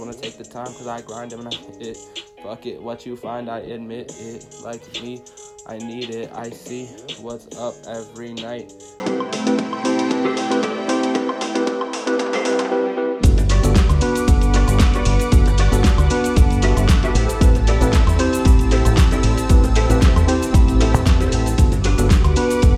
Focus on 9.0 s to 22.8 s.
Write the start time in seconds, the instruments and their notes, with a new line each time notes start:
Already playing: analog synth pad A3 C4 E4 G5, clean electric guitar G4 A4 C5
9.06 tine electric piano C4 E4 G4 B4, kick, closed hi-hat, mid tom
9.20 muted clean electric guitar stroke, high woodblock
9.33 muted clean electric guitar stroke, open hi-hat, mid tom
9.46 tine electric piano C4 E4 G4 B4, muted clean electric guitar stroke, closed hi-hat
9.59 muted clean electric guitar stroke, kick, closed hi-hat, mid tom
9.73 high woodblock
9.84 tine electric piano C4 E4 G4 C5, muted clean electric guitar stroke, open hi-hat, mid tom
9.99 closed hi-hat
10.10 tine electric piano C4 E4 G4 B4, kick, closed hi-hat, mid tom
10.25 clean electric guitar G4 A4 C5
10.37 open hi-hat, mid tom
10.50 tine electric piano C4 E4 G4 B4, muted clean electric guitar stroke, closed hi-hat, high woodblock
10.63 clean electric guitar G4 A4 D5, kick, closed hi-hat, mid tom
10.88 tine electric piano C4 E4 G4 C5, open hi-hat, mid tom
11.03 closed hi-hat
11.14 tine electric piano C4 E4 G4 B4, muted clean electric guitar stroke, kick, closed hi-hat, mid tom
11.29 muted clean electric guitar stroke, mid tom, high woodblock
11.41 muted clean electric guitar stroke, open hi-hat, mid tom
11.54 tine electric piano C4 E4 G4 B4, muted clean electric guitar stroke, closed hi-hat, mid tom
11.66 tine electric piano C4 E4 G4 B4, muted clean electric guitar stroke, kick, closed hi-hat, mid tom
11.81 mid tom, high woodblock
11.93 muted clean electric guitar stroke, open hi-hat, mid tom
12.06 tine electric piano C4 E4 G4 B4, closed hi-hat, mid tom
12.19 tine electric piano C4 E4 G4 B4, kick, closed hi-hat, mid tom, swell
12.26 mid tom
12.33 clean electric guitar G4 A4 C5, open hi-hat, mid tom
12.39 mid tom
12.45 tine electric piano C4 E4 G4 B4, open hi-hat, mid tom
12.52 mid tom
12.59 muted clean electric guitar stroke, closed hi-hat, mid tom, high woodblock
12.65 mid tom
12.71 tine electric piano C4 E4 G4 B4
12.97 tine electric piano C4 E4 G4 B4
13.23 fingered electric bass G1, tine electric piano B3 D4 F#4 A4, analog synth pad B4 F#5 D6, kick, closed hi-hat, cabasa, shaker
13.38 muted clean electric guitar stroke, closed hi-hat, cabasa
13.50 clean electric guitar F#4 G4 B4 D5, open hi-hat, shaker
13.63 fingered electric bass G1, tine electric piano B3 D4 F#4 A4, closed hi-hat, cabasa, shaker
13.75 kick, snare, closed hi-hat, cabasa, shaker
13.89 fingered electric bass D2, closed hi-hat, cabasa, high woodblock
14.01 tine electric piano B3 D4 F#4 B4, open hi-hat, shaker
14.15 closed hi-hat, cabasa, shaker
14.27 fingered electric bass G1, tine electric piano B3 D4 A4 F#5, kick, closed hi-hat, cabasa, shaker
14.41 closed hi-hat, cabasa
14.54 clean electric guitar F#4 G4 B4 D5, open hi-hat, shaker
14.68 fingered electric bass G1, closed hi-hat, cabasa, high woodblock, shaker
14.79 kick, snare, closed hi-hat, cabasa, shaker
14.94 clean electric guitar F#4 G4 B4 D5, closed hi-hat, cabasa
15.05 fingered electric bass G1, open hi-hat, shaker
15.20 closed hi-hat, cabasa, shaker
15.32 fingered electric bass G1, tine electric piano B3 D4 F#4 A4, analog synth pad A5, kick, closed hi-hat, cabasa, shaker
15.46 muted clean electric guitar stroke, closed hi-hat, cabasa
15.58 clean electric guitar F#4 G4 B4 D5, open hi-hat, shaker
15.72 fingered electric bass G1, tine electric piano B3 D4 F#4 A4, closed hi-hat, cabasa, shaker
15.84 kick, snare, closed hi-hat, cabasa, shaker
15.98 fingered electric bass D2, closed hi-hat, cabasa, high woodblock
16.10 tine electric piano B3 D4 F#4 B4, open hi-hat, shaker
16.24 closed hi-hat, cabasa, shaker
16.36 fingered electric bass G1, tine electric piano B3 D4 A4 F#5, kick, closed hi-hat, cabasa, shaker
16.50 closed hi-hat, cabasa
16.62 clean electric guitar F#4 G4 B4 E5, open hi-hat, shaker
16.77 fingered electric bass G1, closed hi-hat, cabasa, high woodblock, shaker
16.88 kick, snare, closed hi-hat, cabasa, shaker
17.03 clean electric guitar F#4 G4 B4 E5, closed hi-hat, cabasa
17.15 fingered electric bass A1, analog synth pad C4 E6, clean electric guitar E4 G4 A4 C5, open hi-hat, shaker
17.29 closed hi-hat, cabasa, shaker
17.41 fingered electric bass A1, tine electric piano C4 E4 G4 B4, kick, closed hi-hat, cabasa, shaker
17.55 muted clean electric guitar stroke, closed hi-hat, cabasa
17.67 clean electric guitar E4 G4 A4 D5, open hi-hat, shaker
17.81 fingered electric bass A1, tine electric piano C4 E4 G4 B4, closed hi-hat, cabasa, shaker
17.93 kick, snare, closed hi-hat, cabasa, shaker
18.07 fingered electric bass E2, closed hi-hat, cabasa, high woodblock
18.19 tine electric piano C4 E4 G4 C5, open hi-hat, shaker
18.33 closed hi-hat, cabasa, shaker
18.45 fingered electric bass A1, tine electric piano C4 E4 G4 B5, kick, closed hi-hat, cabasa, shaker
18.59 closed hi-hat, cabasa
18.71 clean electric guitar E4 G4 A4 C5, open hi-hat, shaker
18.85 fingered electric bass A1, closed hi-hat, cabasa, high woodblock, shaker
18.97 kick, snare, closed hi-hat, cabasa, shaker
19.11 clean electric guitar E4 G4 A4 D5, closed hi-hat, cabasa
19.23 fingered electric bass A1, open hi-hat, shaker
19.37 closed hi-hat, cabasa, shaker
19.49 fingered electric bass A1, tine electric piano C4 E4 G4 B4, kick, closed hi-hat, cabasa, shaker
19.64 muted clean electric guitar stroke, closed hi-hat, cabasa
19.76 clean electric guitar E4 G4 A4 C5, open hi-hat, shaker
19.90 fingered electric bass A1, tine electric piano C4 E4 G4 B4, closed hi-hat, cabasa, shaker
20.02 kick, snare, closed hi-hat, cabasa, shaker
20.16 fingered electric bass E2, closed hi-hat, cabasa, high woodblock
20.27 tine electric piano C4 E4 G4 C5, open hi-hat, shaker
20.42 closed hi-hat, cabasa, shaker
20.53 fingered electric bass A1, tine electric piano C4 E4 G4 B5, kick, closed hi-hat, cabasa, shaker
20.68 closed hi-hat, cabasa
20.80 clean electric guitar E4 G4 A4 C5, open hi-hat, shaker
20.94 fingered electric bass E2, closed hi-hat, cabasa, high woodblock, shaker
21.06 kick, snare, closed hi-hat, cabasa, shaker
21.20 clean electric guitar E4 G4 A4 C5, closed hi-hat, cabasa
21.32 fingered electric bass A1, open hi-hat, shaker
21.46 closed hi-hat, cabasa, shaker
21.58 fingered electric bass G1, tine electric piano B3 D4 F#4 A4, analog synth pad B4 F#5 D6, kick, closed hi-hat, cabasa, shaker
21.72 muted clean electric guitar stroke, closed hi-hat, cabasa
21.84 clean electric guitar D4 F#4 G4 B4, open hi-hat, shaker
21.98 fingered electric bass G1, tine electric piano B3 D4 F#4 A4, closed hi-hat, cabasa, shaker
22.10 kick, snare, closed hi-hat, cabasa, shaker
22.24 fingered electric bass D2, closed hi-hat, cabasa, high woodblock
22.36 tine electric piano B3 D4 F#4 B4, open hi-hat, shaker
22.50 closed hi-hat, cabasa, shaker
22.62 fingered electric bass G1, tine electric piano B3 D4 A4 F#5, kick, closed hi-hat, cabasa, shaker